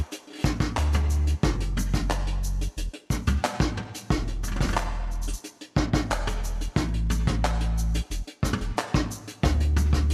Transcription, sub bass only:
0.78 1.34 D2 loud
1.43 2.67 F#1 loud
2.77 2.88 E1 medium
3.27 3.38 C#2 medium
4.11 5.34 E1 loud
6.10 6.67 E1 loud
6.76 8.00 A1 loud
8.10 8.21 E1 medium
8.61 8.71 E1 medium
9.43 10.14 D2 medium

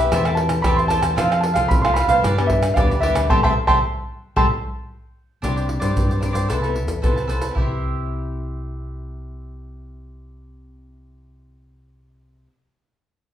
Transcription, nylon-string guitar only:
0.11 0.62 E3 medium
0.11 0.21 A3 medium
0.11 0.21 C4 medium
0.11 0.21 G4 medium
0.26 0.61 A3 medium
0.26 0.61 C4 medium
0.26 0.61 G4 medium
0.65 1.15 E3 medium
0.65 1.14 A3 medium
0.65 1.14 C4 medium
0.65 1.14 G4 medium
1.17 1.68 F3 medium
1.17 1.53 A3 medium
1.17 1.54 C4 medium
1.17 1.54 F4 medium
1.55 1.79 A3 medium
1.55 1.79 C4 medium
1.55 1.79 F4 medium
1.71 2.21 C3 medium
1.85 2.07 A3 medium
1.85 2.07 C4 medium
1.85 2.07 F4 medium
2.09 2.32 G3 medium
2.09 2.32 B3 medium
2.09 2.32 D4 medium
2.24 2.74 G2 medium
2.38 2.73 G3 medium
2.38 2.73 B3 medium
2.38 2.73 D4 medium
2.77 3.28 D3 medium
2.77 2.93 G3 medium
2.77 2.93 B3 medium
2.77 2.93 D4 medium
3.03 3.25 G3 medium
3.03 3.26 B3 medium
3.03 3.26 D4 medium
3.30 3.39 G3 medium
3.30 3.39 A3 loud
3.30 3.38 C4 medium
3.44 3.52 G3 medium
3.44 3.52 A3 medium
3.44 3.52 C4 loud
3.67 3.77 G3 medium
3.67 3.77 A3 medium
3.67 3.77 C4 medium
4.36 4.45 G3 medium
4.36 4.45 A3 medium
4.36 4.45 C4 medium
5.43 5.93 C3 medium
5.43 5.79 G3 medium
5.43 5.79 C4 soft
5.43 5.79 D4 medium
5.82 6.18 G3 medium
5.82 6.18 C4 medium
5.82 6.18 D4 medium
5.96 6.47 G2 medium
6.22 6.47 G3 medium
6.22 6.47 C4 medium
6.22 6.47 D4 medium
6.50 7.00 C3 soft
6.50 6.57 B3 medium
6.50 6.58 E4 soft
6.50 6.58 A4 medium
6.63 6.99 B3 medium
6.63 6.99 E4 medium
6.63 6.99 A4 medium
7.03 7.50 C3 medium
7.03 7.52 B3 medium
7.03 7.52 E4 soft
7.03 7.52 A4 medium
7.51 12.46 C3 soft
7.57 12.52 C4 medium
7.62 12.57 E4 medium
7.66 12.61 G4 medium

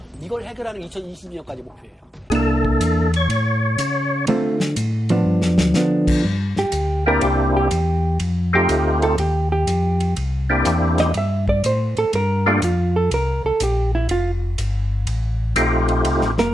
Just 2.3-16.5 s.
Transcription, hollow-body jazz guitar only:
2.32 3.07 A#3 medium
2.32 3.07 D4 medium
2.32 3.08 E4 medium
4.28 4.58 D3 medium
4.28 4.58 A3 medium
4.28 4.58 C4 medium
4.28 4.59 F4 medium
5.10 5.72 F3 medium
5.10 5.73 B3 medium
5.10 5.73 D4 medium
5.76 6.25 F3 medium
5.76 6.25 B3 medium
5.76 6.25 D4 medium
6.59 7.04 G4 medium
7.08 7.23 A#4 loud
7.25 7.55 G4 medium
7.57 8.17 G4 medium
8.55 9.00 G4 medium
9.03 9.19 A4 loud
9.20 9.51 G4 medium
9.52 10.13 G4 medium
11.00 11.15 D#5 loud
11.18 11.48 E5 loud
11.49 11.64 D5 loud
11.66 11.97 C5 medium
11.99 12.13 A4 loud
12.15 12.46 A#4 loud
12.47 12.62 D4 medium
12.64 12.95 F4 medium
12.96 13.11 A4 medium
13.14 13.45 A#4 loud
13.46 13.61 A4 medium
13.63 13.94 G4 medium
13.95 14.10 E4 medium
14.11 14.30 F4 loud
16.39 16.53 A#3 medium
16.39 16.53 A#4 loud

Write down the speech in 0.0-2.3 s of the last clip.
이걸 해결하는 2020년까지 목표예요.